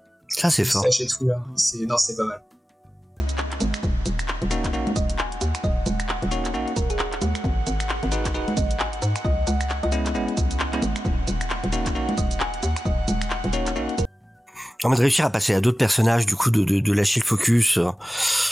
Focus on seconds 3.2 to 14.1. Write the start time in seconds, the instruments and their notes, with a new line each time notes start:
Already playing: fm bass C#2
3.29 closed hi-hat, shaker
3.38 clap, shaker
3.52 clap, closed hi-hat
3.60 fm bass G#1, open hi-hat, high conga, shaker
3.74 finger snap, open hi-hat, shaker
3.83 fm bass D#1, analog synth pad F#5, kick, shaker
4.06 fm bass D#1, open hi-hat, shaker
4.19 finger snap, closed hi-hat, shaker
4.28 clap, shaker
4.42 fm bass D#1, closed hi-hat
4.51 tine electric piano A#3 C#4 D#4 F#4, finger snap, open hi-hat, shaker
4.64 kick, clap, closed hi-hat, shaker
4.73 fm bass A#1, tine electric piano A#3 C#4 D#4 F#4, shaker
4.87 closed hi-hat, high conga
4.96 fm bass D#1, synth pluck D#5, kick, open hi-hat, shaker
5.10 closed hi-hat, shaker
5.19 synth pluck G#5, clap, shaker
5.32 closed hi-hat
5.41 fm bass D#2, open hi-hat, shaker
5.55 finger snap, closed hi-hat, shaker
5.64 fm bass D#1, synth pluck D#5, kick, shaker
5.86 fm bass D#1, open hi-hat, high conga, shaker
6.00 finger snap, closed hi-hat, shaker
6.09 clap, shaker
6.22 fm bass D#1, closed hi-hat
6.31 tine electric piano A#3 C#4 D#4 F#4, synth pluck C#5, open hi-hat, shaker
6.45 clap, closed hi-hat, shaker
6.54 fm bass A#1, tine electric piano A#3 C#4 D#4 F#4, shaker
6.68 closed hi-hat
6.76 fm bass D#1, synth pluck A#4, kick, open hi-hat, shaker
6.90 synth pluck G#4, closed hi-hat, shaker
6.99 clap, shaker
7.13 clap, closed hi-hat
7.22 fm bass D#2, open hi-hat, high conga, shaker
7.35 finger snap, open hi-hat, shaker
7.44 fm bass G#1, kick, shaker
7.67 fm bass G#1, open hi-hat, shaker
7.80 finger snap, closed hi-hat, shaker
7.89 clap, shaker
8.03 fm bass G#1, closed hi-hat
8.12 tine electric piano D#4 F#4 G#4 B4, finger snap, open hi-hat, shaker
8.25 kick, clap, closed hi-hat, shaker
8.34 fm bass D#1, tine electric piano D#4 F#4 G#4 B4, shaker
8.48 closed hi-hat, high conga
8.57 fm bass G#1, synth pluck D#5, kick, open hi-hat, shaker
8.71 closed hi-hat, shaker
8.79 synth pluck G#5, clap, shaker
8.93 closed hi-hat
9.02 fm bass G#2, open hi-hat, shaker
9.16 finger snap, closed hi-hat, shaker
9.24 fm bass C#2, synth pluck D#5, kick, shaker
9.47 fm bass C#2, synth pluck F#5, open hi-hat, high conga, shaker
9.61 finger snap, closed hi-hat, shaker
9.70 clap, shaker
9.83 fm bass C#2, synth pluck D#5, closed hi-hat
9.92 tine electric piano G#3 B3 C#4 E4, synth pluck D#5, open hi-hat, shaker
10.06 clap, closed hi-hat, shaker
10.15 fm bass G#1, tine electric piano G#3 B3 C#4 E4, shaker
10.28 closed hi-hat
10.37 fm bass C#2, kick, open hi-hat, shaker
10.51 closed hi-hat, shaker
10.60 clap, shaker
10.73 tine electric piano G#3 B3 C#4 E4, clap, closed hi-hat
10.82 fm bass G#1, open hi-hat, high conga, shaker
10.96 finger snap, open hi-hat, shaker
11.05 fm bass D#1, analog synth pad F#5, kick, shaker
11.27 fm bass D#1, open hi-hat, shaker
11.41 finger snap, closed hi-hat, shaker
11.50 clap, shaker
11.64 fm bass D#1, closed hi-hat
11.73 tine electric piano A#3 C#4 D#4 F#4, finger snap, open hi-hat, shaker
11.86 kick, clap, closed hi-hat, shaker
11.95 fm bass A#1, tine electric piano A#3 C#4 D#4 F#4, shaker
12.09 closed hi-hat, high conga
12.18 fm bass D#1, synth pluck D#5, kick, open hi-hat, shaker
12.31 closed hi-hat, shaker
12.40 synth pluck G#5, clap, shaker
12.54 closed hi-hat
12.63 fm bass D#2, open hi-hat, shaker
12.76 finger snap, closed hi-hat, shaker
12.85 fm bass D#1, synth pluck D#5, kick, shaker
13.08 fm bass D#1, open hi-hat, high conga, shaker
13.22 finger snap, closed hi-hat, shaker
13.30 clap, shaker
13.44 fm bass D#1, closed hi-hat
13.53 tine electric piano A#3 C#4 D#4 F#4, synth pluck C#5, open hi-hat, shaker
13.66 clap, closed hi-hat, shaker
13.76 fm bass A#1, tine electric piano A#3 C#4 D#4 F#4, shaker
13.89 closed hi-hat
13.98 fm bass D#1, synth pluck A#4, kick, open hi-hat, shaker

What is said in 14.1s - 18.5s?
En fait, de réussir à passer à d'autres personnages, du coup, de, de, de lâcher le focus euh,